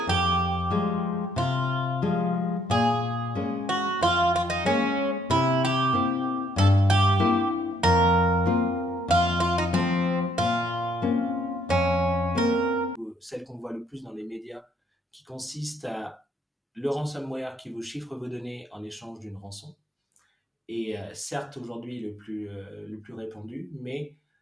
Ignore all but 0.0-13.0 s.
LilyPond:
<<
  \new Staff \with { instrumentName = "Bouzouki" } { \time 4/4 \key f \minor \tempo 4 = 93 g'2 f'4. r8 | \key bes \minor aes'4. ges'8 f'8 f'16 ees'16 des'8. r16 | e'8 g'4. a'8 g'4 r8 | bes'2 f'8 f'16 ees'16 c'8. r16 |
f'2 des'4 bes'8. r16 | }
  \new Staff \with { instrumentName = "Nylon-string guitar" } { \time 4/4 \key f \minor f,4 <f g aes>4 c4 <f g aes>4 | \key bes \minor bes,4 <aes bes des'>4 f,4 <aes bes des'>4 | c4 <bes c' e'>4 g,4 <bes c' e'>4 | f,4 <bes c' f'>4 f,4 <f a c'>4 |
bes,4 <bes c' des'>4 f,4 <bes c' des'>4 | }
>>